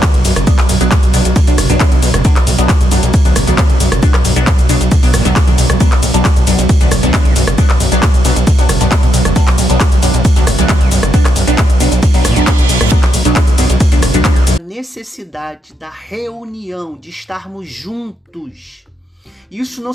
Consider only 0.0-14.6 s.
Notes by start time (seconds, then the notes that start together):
Already playing: D2 B2 F#3, impact
0.03 kick, clap, closed hi-hat, ride, shaker
0.14 B1, closed hi-hat
0.25 B1 F#2, open hi-hat, shaker
0.36 F#1, cross-stick, closed hi-hat, shaker
0.47 B1 F#3 B3 D4, kick, closed hi-hat, ride, shaker
0.58 B1, clap, closed hi-hat
0.69 B1 F#2, open hi-hat, shaker
0.81 B1 F#3 B3 D4, closed hi-hat, shaker
0.91 A2, kick, clap, closed hi-hat, ride, shaker
1.03 B1, closed hi-hat, shaker
1.14 B1 B2 F#3 B3 D4, open hi-hat, shaker
1.25 B1, closed hi-hat, shaker
1.36 D3, kick, closed hi-hat, ride, shaker
1.47 B1 F#3 B3 D4, closed hi-hat, shaker
1.58 F#1 B1, cross-stick, open hi-hat, shaker
1.70 B1 F#2 F#3 B3 D4, closed hi-hat, shaker
1.80 F#3 B3 D4, kick, clap, closed hi-hat, ride, shaker
1.92 B1 B2, closed hi-hat
2.02 B1 B2, open hi-hat, shaker
2.14 F#1 D2, cross-stick, closed hi-hat, shaker
2.25 B1 F#3 B3 D4, kick, closed hi-hat, ride, shaker
2.36 B1, clap, closed hi-hat
2.47 B1 A2, open hi-hat, shaker
2.58 B1 F#3 B3 D4, closed hi-hat, shaker
2.69 kick, clap, closed hi-hat, ride, shaker
2.81 B1 C2, closed hi-hat, shaker
2.91 B1 F#2 F#3 B3 D4, open hi-hat, shaker
3.03 B1, closed hi-hat, shaker
3.14 kick, closed hi-hat, ride, shaker
3.25 B1 D2 F#3 B3 D4, closed hi-hat, shaker
3.36 F#1 A2, cross-stick, open hi-hat, shaker
3.47 B1 D2 F#3 B3 D4, closed hi-hat, shaker
3.58 kick, clap, closed hi-hat, ride, shaker
3.69 B1, closed hi-hat
3.80 B1 F#2, open hi-hat, shaker
3.92 F#1, cross-stick, closed hi-hat, shaker
4.02 B1 F#3 B3 D4, kick, closed hi-hat, ride, shaker
4.14 B1, cross-stick, clap, closed hi-hat
4.25 B1 F#2, open hi-hat, shaker
4.36 B1 F#3 B3 D4, closed hi-hat, shaker
4.47 A2, kick, clap, closed hi-hat, ride, shaker
4.58 B1, closed hi-hat, shaker
4.69 B1 B2 F#3 B3 D4, open hi-hat, shaker
4.81 B1, closed hi-hat, shaker
4.91 D3, kick, closed hi-hat, ride, shaker
5.03 B1 F#3 B3 D4, open hi-hat, shaker
5.14 A1 B2, cross-stick, open hi-hat, shaker
5.25 B1 F#3 B3 D4, closed hi-hat, shaker
5.36 kick, clap, closed hi-hat, ride, shaker
5.47 B1 D2 F#3 B3 D4, closed hi-hat
5.58 B1, open hi-hat, shaker
5.70 B1 C2, cross-stick, closed hi-hat, shaker
5.80 B1 F#3 B3 D4, kick, closed hi-hat, ride, shaker
5.92 B1, clap, closed hi-hat
6.03 B1 A2, open hi-hat, shaker
6.14 B1 F#3 B3 D4, closed hi-hat, shaker
6.25 kick, clap, closed hi-hat, ride, shaker
6.36 B1 C2, closed hi-hat, shaker
6.47 B1 F#2 F#3 B3 D4, open hi-hat, shaker
6.58 B1, closed hi-hat, shaker
6.69 kick, closed hi-hat, ride, shaker
6.81 B1 D2 F#3 B3 D4, closed hi-hat, shaker
6.91 F#1 A2, cross-stick, open hi-hat, shaker
7.03 B1 D2 F#3 B3 D4, closed hi-hat, shaker
7.14 F#3 B3 D4, kick, clap, closed hi-hat, ride, shaker
7.25 B1, closed hi-hat
7.36 B1 F#2, open hi-hat, shaker
7.47 F#1, cross-stick, closed hi-hat, shaker
7.58 B1 F#3 B3 D4, kick, closed hi-hat, ride, shaker
7.70 B1, clap, closed hi-hat
7.80 B1 F#2, open hi-hat, shaker
7.92 B1 F#3 B3 D4, closed hi-hat, shaker
8.03 A2, kick, clap, closed hi-hat, ride, shaker
8.14 B1, closed hi-hat, shaker
8.25 B1 B2 F#3 B3 D4, open hi-hat, shaker
8.36 B1, closed hi-hat, shaker
8.47 D3, kick, closed hi-hat, ride, shaker
8.59 B1 F#3 B3 D4, closed hi-hat, shaker
8.69 F#1 B1, cross-stick, open hi-hat, shaker
8.81 B1 F#2 F#3 B3 D4, closed hi-hat, shaker
8.92 F#3 B3 D4, kick, clap, closed hi-hat, ride, shaker
9.03 B1 B2, closed hi-hat
9.14 B1 B2, open hi-hat, shaker
9.25 F#1 D2, cross-stick, closed hi-hat, shaker
9.36 B1 F#3 B3 D4, kick, closed hi-hat, ride, shaker
9.47 B1, clap, closed hi-hat
9.58 B1 A2, open hi-hat, shaker
9.70 B1 F#3 B3 D4, closed hi-hat, shaker
9.80 kick, clap, closed hi-hat, ride, shaker
9.92 B1 C2, closed hi-hat, shaker
10.03 B1 F#2 F#3 B3 D4, open hi-hat, shaker
10.14 B1, closed hi-hat, shaker
10.25 kick, closed hi-hat, ride, shaker
10.36 B1 D2 F#3 B3 D4, closed hi-hat, shaker
10.47 F#1 A2, cross-stick, open hi-hat, shaker
10.59 B1 D2 F#3 B3 D4, closed hi-hat, shaker
10.69 F#3 D4, kick, clap, closed hi-hat, ride, shaker
10.81 B1, closed hi-hat
10.91 B1 F#2, open hi-hat, shaker
11.03 F#1, cross-stick, closed hi-hat, shaker
11.14 B1 F#3 B3 D4, kick, closed hi-hat, ride, shaker
11.25 B1, cross-stick, clap, closed hi-hat, shaker
11.36 B1 F#2, open hi-hat, shaker
11.47 B1 F#3 B3 D4, closed hi-hat, shaker
11.58 A2, kick, clap, closed hi-hat, ride, shaker
11.70 B1, closed hi-hat, shaker
11.80 B1 B2 F#3 B3 D4, open hi-hat, shaker
11.92 B1, closed hi-hat, shaker
12.03 D3, kick, closed hi-hat, ride, reverse cymbal, shaker
12.14 B1 F#3 B3 D4, open hi-hat, shaker
12.25 A1 B2, cross-stick, open hi-hat, shaker
12.36 B1 F#3 B3 D4, closed hi-hat, shaker
12.47 kick, clap, closed hi-hat, ride, shaker
12.59 B1, closed hi-hat, shaker
12.69 B1, open hi-hat, shaker
12.81 B1 A2, cross-stick, closed hi-hat, shaker
12.92 B1 B2 F#3 B3 D4, kick, closed hi-hat, ride, shaker
13.03 B1, clap, closed hi-hat
13.14 B1 A2, open hi-hat, shaker
13.25 B1 F#3 B3 D4, closed hi-hat, shaker
13.36 kick, clap, closed hi-hat, ride, shaker
13.47 B1 C2, closed hi-hat, shaker
13.58 B1 F#2 F#3 B3 D4, open hi-hat, shaker
13.70 B1, closed hi-hat, shaker
13.80 kick, closed hi-hat, ride, shaker
13.92 B1 D2 F#3 B3 D4, closed hi-hat, shaker
14.03 F#1 A2, cross-stick, open hi-hat, shaker
14.14 B1 D2 F#3 B3 D4, closed hi-hat, shaker
14.25 B3 D4, kick, clap, closed hi-hat, ride, shaker
14.36 B1, closed hi-hat
14.47 B1 F#2, open hi-hat, shaker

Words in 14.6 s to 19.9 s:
necessidade da reunião, de estarmos juntos isso não